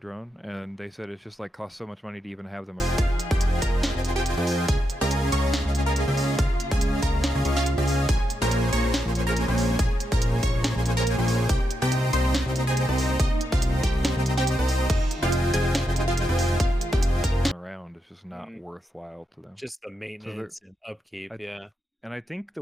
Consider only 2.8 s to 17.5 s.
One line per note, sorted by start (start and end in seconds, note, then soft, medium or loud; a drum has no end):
2.80 2.96 F1 medium
2.80 4.65 F3 medium
2.80 4.65 D#4 medium
2.80 2.96 F4 medium
2.80 4.65 G#4 medium
2.80 2.96 C5 medium
2.80 2.96 D#5 medium
2.80 2.96 G5 medium
2.80 2.96 G#5 medium
2.80 impact medium
2.98 3.07 F1 loud
2.98 3.22 F4 medium
2.98 3.10 F4 medium
2.98 3.10 C5 medium
2.98 3.10 D#5 medium
2.98 3.22 F5 loud
2.98 3.10 G5 medium
2.98 3.10 G#5 medium
2.98 kick loud
2.98 closed hi-hat medium
3.19 closed hi-hat medium
3.31 3.60 F1 loud
3.31 3.60 F4 medium
3.31 3.54 G4 medium
3.31 3.60 C5 medium
3.31 3.60 D#5 medium
3.31 3.54 G5 loud
3.31 3.60 G5 medium
3.31 3.60 G#5 medium
3.31 kick loud
3.41 closed hi-hat medium
3.62 3.93 F1 medium
3.62 3.86 A#4 medium
3.62 3.86 A#5 loud
3.62 kick medium
3.62 closed hi-hat medium
3.83 snare loud
3.83 closed hi-hat medium
3.95 4.35 F1 loud
3.95 4.35 F4 medium
3.95 4.35 C5 medium
3.95 4.35 D#5 medium
3.95 4.35 G5 medium
3.95 4.35 G#5 medium
4.05 closed hi-hat medium
4.16 4.31 G4 medium
4.16 4.31 G5 medium
4.26 closed hi-hat medium
4.37 4.66 F2 loud
4.37 4.66 F4 medium
4.37 4.66 C5 medium
4.37 4.66 D#5 medium
4.37 4.66 G5 medium
4.37 4.66 G#5 medium
4.47 open hi-hat loud
4.68 4.78 C#2 loud
4.68 8.05 C#3 medium
4.68 8.05 A#3 medium
4.68 4.80 C#4 medium
4.68 8.05 F4 loud
4.68 4.92 G#4 medium
4.68 4.80 D#5 medium
4.68 4.80 F5 medium
4.68 4.92 G#5 loud
4.68 kick loud
4.68 closed hi-hat medium
4.90 closed hi-hat medium
5.01 5.30 C#2 loud
5.01 5.30 C#4 medium
5.01 5.30 G#4 medium
5.01 5.25 A#4 medium
5.01 5.30 D#5 medium
5.01 5.30 F5 medium
5.01 5.30 G#5 medium
5.01 5.25 A#5 loud
5.11 closed hi-hat medium
5.32 5.63 C#2 loud
5.32 5.62 C#4 medium
5.32 5.62 G#4 medium
5.32 5.56 C#5 medium
5.32 5.62 D#5 medium
5.32 5.62 F5 medium
5.32 5.62 A#5 loud
5.32 5.56 C#6 medium
5.32 closed hi-hat medium
5.53 snare loud
5.53 closed hi-hat medium
5.65 6.05 C#2 loud
5.65 6.05 C#4 medium
5.65 6.05 G#4 medium
5.65 6.05 D#5 medium
5.65 6.05 F5 medium
5.65 6.05 G#5 medium
5.75 closed hi-hat medium
5.86 6.02 A#4 medium
5.86 6.02 A#5 medium
5.96 closed hi-hat medium
6.08 6.37 C#2 loud
6.08 6.36 C#4 medium
6.08 6.36 G#4 medium
6.08 6.36 D#5 medium
6.08 6.36 F5 medium
6.08 6.36 G#5 loud
6.17 open hi-hat medium
6.39 6.48 C#2 medium
6.39 6.50 C#4 medium
6.39 6.62 F4 medium
6.39 6.50 D#5 medium
6.39 6.62 F5 loud
6.39 6.50 A#5 medium
6.39 kick loud
6.39 closed hi-hat medium
6.60 closed hi-hat medium
6.71 7.01 C#2 loud
6.71 7.00 C#4 medium
6.71 7.00 G#4 medium
6.71 6.95 G#4 medium
6.71 7.00 D#5 medium
6.71 7.00 F5 medium
6.71 6.95 G#5 loud
6.71 7.00 G#5 medium
6.71 kick loud
6.81 closed hi-hat medium
7.02 7.33 C#2 loud
7.02 7.33 C#4 medium
7.02 7.33 G#4 medium
7.02 7.26 A#4 medium
7.02 7.33 D#5 medium
7.02 7.33 F5 medium
7.02 7.26 A#5 loud
7.02 7.33 A#5 loud
7.02 kick medium
7.02 closed hi-hat medium
7.24 snare loud
7.24 closed hi-hat medium
7.35 7.43 C#2 medium
7.35 7.43 C#4 medium
7.35 7.43 G#4 medium
7.35 7.43 D#5 medium
7.35 7.43 F5 medium
7.35 7.43 G#5 medium
7.45 7.75 C#2 loud
7.45 7.62 C#4 loud
7.45 7.62 G#4 medium
7.45 7.62 D#5 medium
7.45 7.62 F5 medium
7.45 7.62 C#6 loud
7.45 closed hi-hat medium
7.56 7.72 F4 medium
7.56 7.72 F5 medium
7.56 snare soft
7.66 closed hi-hat medium
7.78 8.07 C#2 loud
7.78 8.07 C#4 medium
7.78 8.07 G#4 medium
7.78 8.07 D#5 medium
7.78 8.07 F5 medium
7.78 8.07 G#5 medium
7.88 open hi-hat medium
8.09 8.18 A#1 medium
8.09 14.86 A#2 medium
8.09 11.46 G#3 medium
8.09 8.20 A#3 medium
8.09 11.46 C#4 medium
8.09 8.32 G#4 medium
8.09 8.20 G#4 medium
8.09 8.20 C5 medium
8.09 8.32 G#5 loud
8.09 kick loud
8.09 closed hi-hat medium
8.30 closed hi-hat medium
8.41 8.71 A#1 loud
8.41 8.70 A#3 medium
8.41 8.70 G#4 medium
8.41 8.65 A#4 medium
8.41 8.70 C5 medium
8.41 8.70 C#5 medium
8.41 8.70 G#5 medium
8.41 8.65 A#5 loud
8.51 closed hi-hat medium
8.73 9.03 A#1 loud
8.73 9.03 A#3 medium
8.73 9.03 G#4 medium
8.73 9.03 C5 medium
8.73 8.96 C#5 medium
8.73 9.03 C#5 medium
8.73 9.03 A#5 loud
8.73 8.96 C#6 medium
8.73 closed hi-hat medium
8.94 snare loud
8.94 closed hi-hat medium
9.05 9.46 A#1 loud
9.05 9.45 A#3 medium
9.05 9.45 G#4 medium
9.05 9.45 C5 medium
9.05 9.45 C#5 medium
9.05 9.45 G#5 medium
9.15 closed hi-hat medium
9.27 9.42 A#4 medium
9.27 9.42 A#5 medium
9.37 closed hi-hat medium
9.48 9.77 A#1 loud
9.48 9.77 A#3 medium
9.48 9.77 G#4 medium
9.48 9.77 C5 medium
9.48 9.77 C#5 medium
9.48 9.77 G#5 medium
9.58 open hi-hat medium
9.79 9.88 A#1 medium
9.79 9.91 G#4 medium
9.79 10.03 G#4 medium
9.79 10.03 G#5 loud
9.79 kick loud
9.79 closed hi-hat medium
10.00 closed hi-hat medium
10.12 10.41 A#1 loud
10.12 10.41 A#3 medium
10.12 10.41 G#4 medium
10.12 10.35 A#4 medium
10.12 10.41 C5 medium
10.12 10.41 C#5 medium
10.12 10.41 G#5 medium
10.12 10.35 A#5 loud
10.12 kick loud
10.22 closed hi-hat medium
10.43 10.73 A#1 loud
10.43 10.73 A#3 medium
10.43 10.73 G#4 medium
10.43 10.67 C#5 medium
10.43 10.73 A#5 loud
10.43 10.67 C#6 loud
10.43 kick medium
10.43 closed hi-hat medium
10.64 snare loud
10.64 closed hi-hat medium
10.76 11.16 A#1 loud
10.76 11.16 A#3 medium
10.76 11.16 G#4 medium
10.76 11.15 C5 medium
10.76 11.16 C#5 medium
10.76 11.15 G#5 medium
10.86 closed hi-hat medium
10.97 11.12 A#4 medium
10.97 11.12 A#5 medium
11.07 closed hi-hat medium
11.18 11.47 A#1 loud
11.18 11.47 A#3 medium
11.18 11.47 G#4 medium
11.18 11.47 C5 medium
11.18 11.47 C#5 medium
11.18 11.47 G#5 loud
11.28 open hi-hat medium
11.49 11.59 C2 loud
11.49 14.86 A#3 medium
11.49 14.86 D#4 medium
11.49 11.73 G4 medium
11.49 11.73 G5 loud
11.49 kick loud
11.49 closed hi-hat medium
11.71 closed hi-hat medium
11.82 12.11 C2 loud
11.82 12.11 C4 medium
11.82 12.05 G4 medium
11.82 12.11 C5 medium
11.82 12.11 D#5 medium
11.82 12.05 G5 loud
11.82 12.11 G5 medium
11.82 12.11 A#5 medium
11.92 closed hi-hat medium
12.13 12.44 C2 loud
12.13 12.43 C4 medium
12.13 12.43 C5 medium
12.13 12.37 C5 medium
12.13 12.43 D#5 medium
12.13 12.43 G5 medium
12.13 12.43 A#5 loud
12.13 12.37 C6 medium
12.13 closed hi-hat medium
12.34 snare loud
12.34 closed hi-hat medium
12.46 12.86 C2 medium
12.46 12.86 C4 medium
12.46 12.86 C5 medium
12.46 12.86 D#5 medium
12.46 12.86 G5 medium
12.46 12.86 A#5 medium
12.56 closed hi-hat medium
12.67 12.82 G#4 medium
12.67 12.82 G#5 medium
12.77 closed hi-hat medium
12.88 13.18 C2 loud
12.88 13.17 C4 medium
12.88 13.17 C5 medium
12.88 13.17 D#5 medium
12.88 13.17 G5 medium
12.88 13.17 A#5 medium
12.98 open hi-hat loud
13.19 13.29 C2 loud
13.19 13.31 C4 medium
13.19 13.43 D#4 medium
13.19 13.31 C5 medium
13.19 13.43 D#5 loud
13.19 13.31 D#5 medium
13.19 13.31 G5 medium
13.19 13.31 A#5 medium
13.19 kick loud
13.19 closed hi-hat medium
13.41 closed hi-hat medium
13.52 13.81 C2 loud
13.52 13.81 C4 medium
13.52 13.76 F4 medium
13.52 13.81 C5 medium
13.52 13.81 D#5 medium
13.52 13.76 F5 loud
13.52 13.81 G5 medium
13.52 13.81 A#5 medium
13.52 kick loud
13.62 closed hi-hat medium
13.83 14.14 C2 medium
13.83 14.07 G4 medium
13.83 14.07 G5 medium
13.83 kick medium
13.83 closed hi-hat medium
14.05 snare loud
14.05 closed hi-hat medium
14.16 14.56 C2 medium
14.16 14.56 C4 medium
14.16 14.56 C5 medium
14.16 14.56 D#5 medium
14.16 14.56 G5 medium
14.16 14.56 A#5 medium
14.26 closed hi-hat medium
14.37 14.53 G4 medium
14.37 14.53 G5 medium
14.37 snare soft
14.47 closed hi-hat medium
14.59 14.88 C2 loud
14.59 14.87 C4 medium
14.59 14.87 C5 medium
14.59 14.87 D#5 medium
14.59 14.87 G5 medium
14.59 14.87 A#5 loud
14.68 open hi-hat loud
14.90 14.99 F1 loud
14.90 17.51 D#3 medium
14.90 17.51 G#3 medium
14.90 15.13 D#4 medium
14.90 17.51 F4 medium
14.90 15.01 F4 medium
14.90 15.01 C5 medium
14.90 15.13 D#5 loud
14.90 15.01 G5 medium
14.90 kick loud
14.90 closed hi-hat medium
14.90 crash medium
15.11 closed hi-hat medium
15.22 15.52 F1 loud
15.22 15.51 F4 medium
15.22 15.46 F4 medium
15.22 15.51 C5 medium
15.22 15.51 D#5 medium
15.22 15.46 F5 loud
15.22 15.51 G5 medium
15.22 15.51 G#5 medium
15.32 closed hi-hat medium
15.54 15.84 F1 medium
15.54 15.84 F4 medium
15.54 15.77 G#4 medium
15.54 15.84 C5 medium
15.54 15.84 D#5 medium
15.54 15.84 G5 medium
15.54 15.84 G#5 medium
15.54 15.77 G#5 loud
15.54 closed hi-hat medium
15.75 snare loud
15.75 closed hi-hat medium
15.86 16.27 F1 loud
15.86 16.26 F4 medium
15.86 16.26 C5 medium
15.86 16.26 D#5 medium
15.86 16.26 G5 medium
15.86 16.26 G#5 medium
15.96 closed hi-hat medium
16.08 16.23 F4 medium
16.08 16.23 F5 medium
16.17 closed hi-hat medium
16.29 16.58 F1 loud
16.29 16.58 F4 medium
16.29 16.58 C5 medium
16.29 16.58 D#5 medium
16.29 16.58 G5 medium
16.29 16.58 G#5 loud
16.39 open hi-hat loud
16.60 16.69 F1 loud
16.60 16.84 F4 medium
16.60 16.71 D#5 medium
16.60 16.84 F5 loud
16.60 kick loud
16.60 closed hi-hat medium
16.81 closed hi-hat medium
16.93 17.22 F1 loud
16.93 17.21 F4 medium
16.93 17.16 G4 medium
16.93 17.21 C5 medium
16.93 17.21 D#5 medium
16.93 17.21 G5 medium
16.93 17.16 G5 medium
16.93 17.21 G#5 medium
16.93 kick loud
17.03 closed hi-hat medium
17.24 17.51 F1 loud
17.24 17.51 F4 medium
17.24 17.47 A#4 medium
17.24 17.51 C5 medium
17.24 17.51 D#5 medium
17.24 17.51 G5 medium
17.24 17.51 G#5 loud
17.24 17.47 A#5 loud
17.24 kick medium
17.24 closed hi-hat medium
17.45 snare loud
17.45 closed hi-hat medium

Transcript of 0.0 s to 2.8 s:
drone, and they said it's just like costs so much money to even have them